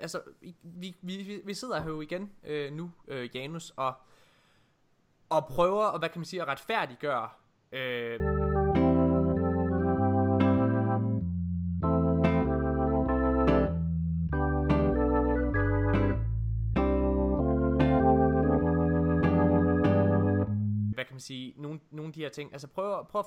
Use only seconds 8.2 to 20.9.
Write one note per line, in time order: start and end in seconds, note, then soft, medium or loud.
8.20 8.71 D2 medium
8.20 8.71 G3 medium
8.20 8.55 A4 loud
8.55 8.75 G4 medium
8.73 9.33 E2 medium
8.73 9.12 G3 medium
8.73 9.94 G3 medium
8.73 9.12 C4 medium
8.73 9.78 C4 medium
8.73 9.32 E4 loud
8.73 9.12 E4 medium
9.35 9.95 F2 medium
9.35 9.69 A4 medium
9.71 9.78 F#4 medium
9.78 10.97 C4 medium
9.78 10.98 E4 medium
9.78 10.97 G4 medium
9.97 10.57 G2 medium
10.40 11.17 G3 medium
10.40 11.17 C4 medium
10.40 11.17 E4 medium
10.58 11.18 A2 medium
11.21 11.80 F2 medium
11.82 12.42 E2 medium
11.82 13.02 A3 soft
11.82 12.44 C4 soft
11.82 12.41 E4 medium
12.24 12.42 F3 medium
12.24 12.42 A3 medium
12.24 12.42 C4 medium
12.24 12.42 E4 medium
12.41 13.03 D2 medium
12.41 12.45 F#4 medium
12.41 12.87 G4 medium
12.45 13.07 C4 medium
12.45 13.07 E4 medium
12.87 12.96 A4 medium
13.06 13.65 C2 medium
13.06 13.64 C4 medium
13.06 13.65 E4 medium
13.06 13.65 A4 medium
13.47 13.65 E3 medium
13.47 13.65 G#3 medium
13.47 13.66 D4 medium
13.47 13.66 G4 medium
13.67 14.27 E2 medium
14.29 14.89 D2 medium
14.29 15.50 B3 soft
14.29 14.93 D4 medium
14.29 14.94 G4 medium
14.70 14.88 E3 medium
14.70 14.88 G#3 medium
14.70 14.88 D4 medium
14.70 14.89 G4 medium
14.90 15.50 B1 medium
14.94 15.53 D4 medium
14.94 15.35 A4 loud
15.35 15.44 B4 medium
15.52 16.12 G1 medium
15.52 16.11 D4 medium
15.52 16.11 G#4 medium
15.52 16.11 B4 medium
15.94 16.12 G3 medium
15.94 16.12 C4 medium
15.94 16.12 E4 medium
16.14 16.74 A1 medium
16.76 17.35 C2 medium
16.76 17.37 G3 medium
16.76 17.34 G3 medium
16.76 17.38 C4 medium
16.76 17.40 D4 medium
16.76 17.38 E4 medium
17.37 17.97 D2 medium
17.37 18.57 A3 medium
17.37 18.57 C4 medium
17.37 17.76 F4 medium
17.80 17.97 D3 medium
17.80 17.97 A3 medium
17.80 17.98 C4 medium
17.80 18.00 F4 medium
17.80 17.98 F4 medium
17.99 18.59 D#2 medium
17.99 18.31 G4 loud
18.33 18.41 G4 medium
18.43 20.43 B3 medium
18.43 20.43 D4 medium
18.43 20.43 G#4 loud
18.61 19.20 E2 medium
19.23 19.82 F2 loud
19.23 19.60 E3 medium
19.23 19.60 G#3 medium
19.23 19.60 D4 medium
19.23 19.60 G4 medium
19.84 20.44 G2 medium
19.84 20.21 E3 medium
19.84 20.21 G#3 medium
19.84 20.21 D4 medium
19.84 20.22 G4 medium
20.47 20.93 G#2 medium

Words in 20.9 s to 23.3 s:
hvad kan man sige, nogle, nogle af de her ting. Altså prøv, prøv at